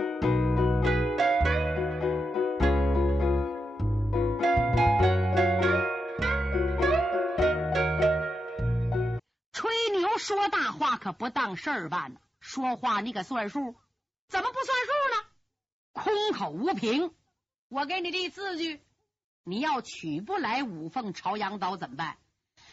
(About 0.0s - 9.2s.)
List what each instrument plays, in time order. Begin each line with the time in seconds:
Already playing: ukulele F#4 A#4
0.00 ukulele D#4
0.22 upright bass B1, ukulele D#4 F#4 G#4 B4
0.56 ukulele D#4 F#4 B4
0.82 ukulele D#4 F#4 G#4 B4, resonator guitar played with a steel bar G#4
0.86 resonator guitar played with a steel bar B4
1.18 resonator guitar played with a steel bar C#5 F5
1.40 upright bass D#2
1.45 resonator guitar played with a steel bar B4 D#5
1.75 ukulele D#4 F#4 B4
2.00 ukulele D#4 F#4 G#4 B4
2.34 ukulele D#4 F#4 B4
2.60 upright bass C#2, ukulele C#4 F4 G#4 B4, resonator guitar played with a steel bar G#4 C#5
2.94 ukulele C#4 F4 B4
3.19 ukulele C#4 F4 G#4 B4
3.80 upright bass G#1
4.13 ukulele C#4 F4 B4
4.39 ukulele C#4 F4 G#4 B4
4.43 resonator guitar played with a steel bar C#5 F5
4.57 upright bass B2
4.73 upright bass A#2, ukulele C#4 F4 B4
4.77 resonator guitar played with a steel bar F5 G#5
4.86 upright bass G#2
4.98 upright bass F#2, ukulele F#4 A#4 C#5
5.03 resonator guitar played with a steel bar C#5 F#5
5.33 ukulele F4 F#4 C#5
5.37 resonator guitar played with a steel bar C#5 F5
5.59 ukulele F4 F#4 A#4 C#5, resonator guitar played with a steel bar A#4
5.63 resonator guitar played with a steel bar D#5
6.19 upright bass C#2, resonator guitar played with a steel bar A#4 C#5
6.52 ukulele F4 F#4 C#5
6.78 ukulele F4 F#4 A#4 C#5
6.82 resonator guitar played with a steel bar C#5 F5
7.12 ukulele F4 F#4 C#5
7.38 upright bass D#2, ukulele F#4 A#4 D#5 F#5, resonator guitar played with a steel bar D#5
7.42 resonator guitar played with a steel bar A#4
7.72 ukulele F#4 A#4 F#5, resonator guitar played with a steel bar A#4 C#5
7.98 ukulele F#4 A#4 D#5 F#5
8.02 resonator guitar played with a steel bar A#4 D#5
8.59 upright bass A#1
8.92 ukulele F#4 A#4 F#5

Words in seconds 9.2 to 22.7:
吹牛说大话可不当事儿办呢。说话你可算数？怎么不算数呢？空口无凭。我给你立字据，你要取不来五凤朝阳刀怎么办？